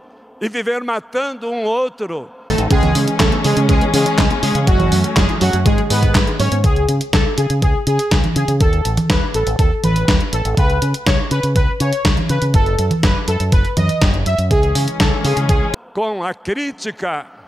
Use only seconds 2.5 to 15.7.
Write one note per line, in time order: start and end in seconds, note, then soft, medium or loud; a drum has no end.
2.50 2.68 F#3 medium
2.50 2.61 A3 medium
2.50 2.68 A3 medium
2.50 2.69 D#4 medium
2.50 2.61 A4 medium
2.58 2.69 A1 loud
2.58 2.69 D#4 medium
2.58 closed hi-hat medium
2.71 2.91 C#2 loud
2.71 4.65 E3 medium
2.71 4.65 G#3 medium
2.71 3.01 G#3 medium
2.71 6.60 C#4 loud
2.71 2.82 C#4 loud
2.71 3.01 G#4 loud
2.71 kick loud
2.71 closed hi-hat medium
2.83 2.89 B3 medium
2.83 closed hi-hat soft
2.83 high conga medium
2.95 3.06 C#3 medium
2.95 3.06 C#3 loud
2.95 open hi-hat loud
3.07 3.18 C#4 medium
3.07 closed hi-hat medium
3.20 3.30 C#2 medium
3.20 3.35 A3 medium
3.20 3.31 C#4 loud
3.20 3.35 A4 medium
3.20 kick loud
3.20 snare loud
3.20 clap medium
3.20 closed hi-hat medium
3.20 high conga medium
3.32 3.38 B3 medium
3.32 closed hi-hat soft
3.44 3.55 C#3 medium
3.44 3.60 G#3 medium
3.44 3.60 G#4 medium
3.44 open hi-hat loud
3.57 3.67 C#3 medium
3.57 3.67 C#4 medium
3.57 closed hi-hat medium
3.69 3.79 C#2 loud
3.69 3.84 G#3 medium
3.69 3.81 C#4 loud
3.69 3.84 G#4 medium
3.69 kick loud
3.69 closed hi-hat medium
3.81 3.88 B3 medium
3.81 closed hi-hat soft
3.93 4.04 C#3 loud
3.93 4.04 C#3 medium
3.93 4.24 G#3 medium
3.93 4.24 G#4 loud
3.93 open hi-hat loud
4.06 4.17 C#4 medium
4.06 closed hi-hat medium
4.18 4.28 C#2 medium
4.18 4.30 C#4 loud
4.18 kick loud
4.18 snare loud
4.18 clap medium
4.18 closed hi-hat medium
4.30 4.37 B3 medium
4.30 closed hi-hat soft
4.43 4.53 C#3 loud
4.43 4.53 C#3 medium
4.43 4.58 G#3 medium
4.43 4.58 G#4 medium
4.43 open hi-hat loud
4.55 4.65 C#3 loud
4.55 4.66 C#4 medium
4.55 closed hi-hat medium
4.67 4.88 F#1 loud
4.67 5.65 F#3 medium
4.67 4.98 F#3 medium
4.67 5.65 A3 medium
4.67 4.79 F#4 loud
4.67 4.98 F#4 loud
4.67 kick loud
4.67 closed hi-hat medium
4.80 4.86 E4 medium
4.80 closed hi-hat soft
4.80 high conga medium
4.92 5.02 F#2 medium
4.92 5.03 F#3 medium
4.92 open hi-hat loud
5.04 5.15 F#4 medium
5.04 closed hi-hat medium
5.16 5.27 F#1 medium
5.16 5.32 G#3 medium
5.16 5.28 F#4 loud
5.16 5.32 G#4 medium
5.16 kick loud
5.16 snare loud
5.16 clap loud
5.16 closed hi-hat medium
5.16 high conga medium
5.29 5.35 E4 medium
5.29 closed hi-hat soft
5.41 5.51 F#2 medium
5.41 5.56 F#3 medium
5.41 5.52 F#3 medium
5.41 5.56 F#4 medium
5.41 open hi-hat loud
5.53 5.64 F#2 medium
5.53 5.64 F#4 medium
5.53 closed hi-hat medium
5.65 5.76 G#1 loud
5.65 6.63 D#3 medium
5.65 5.81 G#3 medium
5.65 5.77 G#3 loud
5.65 6.63 G#3 medium
5.65 5.81 G#4 medium
5.65 kick loud
5.65 closed hi-hat medium
5.78 5.84 F#3 medium
5.78 closed hi-hat soft
5.90 6.11 G#2 medium
5.90 6.21 B3 medium
5.90 6.01 G#4 loud
5.90 6.21 B4 loud
5.90 open hi-hat loud
6.03 6.14 D#4 medium
6.03 kick medium
6.03 closed hi-hat medium
6.15 6.25 G#1 medium
6.15 6.26 G#3 medium
6.15 kick loud
6.15 snare loud
6.15 clap medium
6.15 closed hi-hat medium
6.27 6.39 G#4 medium
6.27 closed hi-hat soft
6.39 6.50 G#2 medium
6.39 6.50 F#3 medium
6.39 6.55 C#4 medium
6.39 6.55 C#5 medium
6.39 open hi-hat loud
6.52 6.62 G#2 medium
6.52 6.58 B3 medium
6.52 closed hi-hat medium
6.64 6.85 C#2 medium
6.64 6.95 G#4 loud
6.64 kick loud
6.64 closed hi-hat medium
6.76 closed hi-hat soft
6.88 6.99 C#3 medium
6.88 closed hi-hat medium
7.01 closed hi-hat medium
7.13 7.24 C#2 medium
7.13 7.29 A4 medium
7.13 kick loud
7.13 snare loud
7.13 closed hi-hat medium
7.38 7.48 C#3 medium
7.38 7.53 G#4 medium
7.38 closed hi-hat medium
7.50 7.60 C#3 medium
7.50 closed hi-hat medium
7.62 7.73 C#2 medium
7.62 7.78 G#4 medium
7.62 kick loud
7.62 closed hi-hat medium
7.87 7.97 C#3 medium
7.87 8.18 G#4 medium
7.87 closed hi-hat medium
7.99 closed hi-hat medium
8.11 8.22 C#2 medium
8.11 kick loud
8.11 snare loud
8.11 closed hi-hat medium
8.24 closed hi-hat soft
8.24 high conga medium
8.36 8.46 C#3 medium
8.36 8.52 G#4 medium
8.36 closed hi-hat medium
8.48 8.59 C#3 medium
8.48 closed hi-hat medium
8.61 8.81 D#2 loud
8.61 8.91 A4 loud
8.61 kick loud
8.61 closed hi-hat medium
8.73 closed hi-hat soft
8.85 8.96 A1 medium
8.85 closed hi-hat medium
8.97 closed hi-hat medium
8.97 high conga medium
9.10 9.20 D#2 medium
9.10 9.25 B4 medium
9.10 kick loud
9.10 snare loud
9.10 closed hi-hat medium
9.34 9.45 A1 medium
9.34 9.50 A4 medium
9.34 closed hi-hat medium
9.47 9.57 A1 medium
9.47 closed hi-hat medium
9.59 9.69 D#2 medium
9.59 9.74 A4 medium
9.59 kick loud
9.59 closed hi-hat medium
9.83 10.04 A1 medium
9.83 10.14 B4 loud
9.83 closed hi-hat medium
9.83 high conga medium
9.96 closed hi-hat medium
10.08 10.19 D#2 medium
10.08 kick loud
10.08 snare loud
10.08 closed hi-hat medium
10.21 closed hi-hat soft
10.33 10.43 A1 loud
10.33 10.48 A4 medium
10.33 closed hi-hat medium
10.45 10.55 A1 medium
10.45 closed hi-hat medium
10.57 10.78 C#2 medium
10.57 10.88 B4 loud
10.57 kick loud
10.57 closed hi-hat medium
10.70 closed hi-hat soft
10.82 10.92 C#3 medium
10.82 closed hi-hat medium
10.94 closed hi-hat medium
11.07 11.17 C#2 medium
11.07 11.22 C#5 medium
11.07 kick loud
11.07 snare loud
11.07 closed hi-hat medium
11.31 11.42 C#3 medium
11.31 11.47 B4 medium
11.31 closed hi-hat medium
11.43 11.54 C#3 medium
11.43 closed hi-hat soft
11.56 11.66 C#2 medium
11.56 11.71 B4 medium
11.56 kick loud
11.56 closed hi-hat medium
11.80 11.91 C#3 loud
11.80 12.11 C#5 medium
11.80 closed hi-hat medium
11.93 closed hi-hat soft
12.05 12.15 C#2 medium
12.05 kick loud
12.05 snare loud
12.05 closed hi-hat medium
12.17 closed hi-hat soft
12.17 high conga medium
12.29 12.40 C#3 medium
12.29 12.45 B4 medium
12.29 closed hi-hat medium
12.42 12.52 C#3 medium
12.42 closed hi-hat medium
12.54 12.75 F#1 medium
12.54 12.85 A4 loud
12.54 kick loud
12.54 closed hi-hat medium
12.66 closed hi-hat soft
12.79 12.89 F#2 medium
12.79 closed hi-hat medium
12.91 closed hi-hat soft
12.91 high conga medium
13.03 13.14 F#1 medium
13.03 13.19 B4 medium
13.03 kick loud
13.03 snare loud
13.03 closed hi-hat medium
13.28 13.38 F#2 medium
13.28 13.43 A4 medium
13.28 closed hi-hat medium
13.40 13.51 F#2 medium
13.40 closed hi-hat soft
13.52 13.63 F#1 medium
13.52 13.68 B4 medium
13.52 kick loud
13.52 closed hi-hat medium
13.65 closed hi-hat soft
13.77 13.87 F#2 medium
13.77 14.08 D#5 medium
13.77 closed hi-hat medium
13.77 high conga medium
13.89 closed hi-hat soft
14.02 14.22 F#1 loud
14.02 kick loud
14.02 snare loud
14.02 closed hi-hat medium
14.14 closed hi-hat soft
14.26 14.37 F#2 medium
14.26 14.42 E5 medium
14.26 closed hi-hat medium
14.38 14.49 F#2 medium
14.38 closed hi-hat soft
14.51 14.72 C#2 loud
14.51 15.74 E3 medium
14.51 15.74 G#3 medium
14.51 15.74 C#4 medium
14.51 14.82 G#4 loud
14.51 kick loud
14.51 closed hi-hat medium
14.63 closed hi-hat soft
14.75 14.86 C#3 medium
14.75 open hi-hat loud
14.88 closed hi-hat soft
15.00 15.10 C#2 medium
15.00 15.15 A4 medium
15.00 kick loud
15.00 snare loud
15.00 closed hi-hat medium
15.24 15.35 C#3 medium
15.24 15.40 G#4 medium
15.24 open hi-hat medium
15.37 15.47 C#3 medium
15.37 closed hi-hat soft
15.49 15.60 C#2 medium
15.49 15.65 G#4 medium
15.49 kick loud
15.49 closed hi-hat medium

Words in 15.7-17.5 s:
com a crítica,